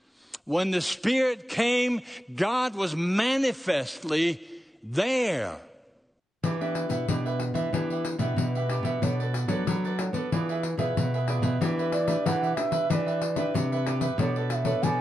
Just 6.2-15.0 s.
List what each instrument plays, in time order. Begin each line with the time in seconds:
6.43 nylon-string guitar E3 B3 D4 G4, cavaquinho D4 G4 B4 E5, pandeiro
6.60 nylon-string guitar B3 D4 G4, cavaquinho G4 B4 E5, pandeiro
6.75 pandeiro
6.89 nylon-string guitar B2, cavaquinho G4 B4 E5, pandeiro
7.08 nylon-string guitar B2 B3 D4 G4, cavaquinho D4 G4 B4 E5, pandeiro
7.25 cavaquinho G4 B4 E5, pandeiro
7.40 muted cavaquinho stroke, pandeiro
7.54 nylon-string guitar E3, cavaquinho G4 B4 E5, pandeiro
7.73 nylon-string guitar E3 B3 D4 G4, cavaquinho D4 G4 B4 E5, pandeiro
7.90 cavaquinho G4 B4 E5, pandeiro
8.05 muted cavaquinho stroke, pandeiro
8.19 nylon-string guitar B2 B3 D4 G4, cavaquinho G4 B4 E5, pandeiro
8.36 nylon-string guitar B2, pandeiro
8.55 cavaquinho G4 B4 E5, pandeiro
8.69 nylon-string guitar B3 D4 G4, cavaquinho D4 G4 B4 E5, pandeiro
8.83 nylon-string guitar B2, cavaquinho G4 B4 E5, pandeiro
9.02 nylon-string guitar B2 B3 D4 A4 C#5, cavaquinho D4 A4 B4 D5, pandeiro
9.20 cavaquinho A4 B4 D5, pandeiro
9.34 pandeiro
9.48 nylon-string guitar F#3 D4 A4 C#5, cavaquinho A4 B4 D5, pandeiro
9.67 nylon-string guitar F#3, cavaquinho D4 A4 B4 D5, pandeiro
9.84 cavaquinho A4 B4 D5, pandeiro
9.99 nylon-string guitar D4 A4 C#5, muted cavaquinho stroke, pandeiro
10.13 nylon-string guitar B3, cavaquinho A4 B4 D5, pandeiro
10.32 nylon-string guitar E3 F4 G#4 D5, cavaquinho D4 G#4 B4 E5, pandeiro
10.49 cavaquinho G#4 B4 E5, pandeiro
10.63 muted cavaquinho stroke, pandeiro
10.78 nylon-string guitar B2 F4 G#4 D5, cavaquinho G#4 B4 E5, pandeiro
10.96 nylon-string guitar B2, pandeiro
11.14 cavaquinho G#4 B4 E5, pandeiro
11.28 cavaquinho D4 G#4 B4 E5, nylon-string guitar F4 G#4 D5, pandeiro
11.42 nylon-string guitar B2, cavaquinho G#4 B4 E5, pandeiro
11.61 nylon-string guitar E3 D4 G4 B4, cavaquinho D4 G4 B4 E5, pandeiro
11.78 cavaquinho G4 B4 E5, pandeiro
11.92 bansuri D5, pandeiro
12.07 nylon-string guitar D4 G4 B4, cavaquinho G4 B4 E5, pandeiro
12.25 nylon-string guitar B2 E3, cavaquinho D4 G4 B4 E5, bansuri F#5, pandeiro
12.42 cavaquinho G4 B4 E5, pandeiro
12.56 nylon-string guitar D4 G4 B4, bansuri E5, muted cavaquinho stroke, pandeiro
12.71 cavaquinho G4 B4 E5, pandeiro
12.90 nylon-string guitar E3 D4 G4 B4, cavaquinho D4 G4 B4 E5, bansuri D#5, pandeiro
12.94 bansuri D5
13.06 cavaquinho G4 B4 E5, pandeiro
13.22 muted cavaquinho stroke, pandeiro
13.36 nylon-string guitar D4 G4 B4, cavaquinho G4 B4 E5, pandeiro
13.54 nylon-string guitar C3, pandeiro
13.72 cavaquinho G4 B4 E5, pandeiro
13.86 cavaquinho D4 G4 B4 E5, nylon-string guitar D4 G4 B4, pandeiro
14.01 cavaquinho G4 B4 E5, pandeiro
14.18 nylon-string guitar B2 B3 D4 A4 C#5, cavaquinho D4 A4 B4 D5, pandeiro
14.36 cavaquinho A4 B4 D5, pandeiro
14.50 bansuri F5, pandeiro
14.55 bansuri E5
14.65 nylon-string guitar D4 A4 C#5, cavaquinho A4 B4 D5, pandeiro
14.83 nylon-string guitar B2 F#3, cavaquinho D4 A4 B4 D5, bansuri G#5, pandeiro